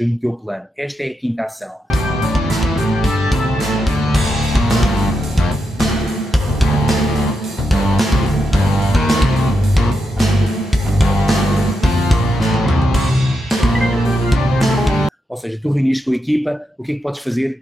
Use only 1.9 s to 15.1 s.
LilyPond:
<<
  \new Staff \with { instrumentName = "Tonewheel organ" } { \time 4/4 \key g \dorian \tempo 4 = 109 g'8 d'8 e'8 g'8 a'4. r8 | r1 | r1 | r1 |
r1 | r4. <b' c''>16 a'16 g'16 f'16 d'16 c'16 a16 gis16 g8 | }
  \new Staff \with { instrumentName = "Distorted electric guitar" } { \clef bass \time 4/4 \key g \dorian b,8 a,16 e16 a,16 e16 a,8 g8 c8 a,8 d8 | d,8. bes,8 g,8 d,8 f,16 r8 d,8 r8 | r16 d,16 d,4~ d,16 r8 d,16 g,8 r16 c16 d,8 | g,8. ees8 c8 g,8 bes,16 r8 g,8 r8 |
r16 g,16 g,4~ g,16 r16 f8 bes,8 a,8 c8 | c16 c8 r8 bes,4~ bes,16 c8 c8 d8 | }
  \new Staff \with { instrumentName = "Overdriven electric guitar" } { \clef bass \time 4/4 \key g \dorian b,8 a,16 e16 a,16 e16 a,8 g8 c8 a,8 d8 | d,8. bes,8 g,8 d,8 f,16 r8 d,8 r8 | r16 d,16 d,4~ d,16 r8 d,16 g,8 r16 c16 d,8 | g,8. ees8 c8 g,8 bes,16 r8 g,8 r8 |
r16 g,16 g,4~ g,16 r16 f8 bes,8 a,8 c8 | c16 c8 r8 bes,4~ bes,16 c8 c8 d8 | }
  \new Staff \with { instrumentName = "Picked electric bass" } { \clef bass \time 4/4 \key g \dorian b,,8 a,,16 e,16 a,,16 e,16 a,,8 g,8 c,8 a,,8 d,8 | d,,8. bes,,8 g,,8 d,,8 f,,16 r8 d,,8 r8 | r16 d,,16 d,,4~ d,,16 r8 d,,16 g,,8 r16 c,16 d,,8 | g,,8. ees,8 c,8 g,,8 bes,,16 r8 g,,8 r8 |
r16 g,,16 g,,4~ g,,16 r16 f,8 bes,,8 a,,8 c,8 | c,16 c,8 r8 bes,,4~ bes,,16 c,8 c,8 d,8 | }
  \new DrumStaff \with { instrumentName = "Drums" } \drummode { \time 4/4 <hh bd>8 hh16 bd16 <hh sn>16 bd16 hh8 <hh bd>8 <hh bd>8 <hh sn>8 <hh bd>8 | <cymc bd>8 hho16 bd16 <hho sn>16 bd16 hho8 hho16 bd16 hho8 <hho sn>8 hho8 | <hho bd>8 <hho bd>8 <hho sn>8 hho8 hho8 <hho bd>8 <hho sn>16 bd16 hho8 | <hho bd>8 hho16 bd16 <hho sn>16 bd16 hho8 hho16 bd16 hho8 <hho sn>8 hho8 |
<hho bd>8 <hho bd>8 <hho sn>8 hho8 <hho bd>8 <hho bd>8 sn16 tommh16 toml16 tomfh16 | <cymc bd>4 <hho sn>16 bd8. hho8 bd8 <hho sn>8 bd8 | }
>>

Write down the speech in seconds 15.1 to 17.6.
Ou seja, tu reuniste com a equipa, o que é que podes fazer?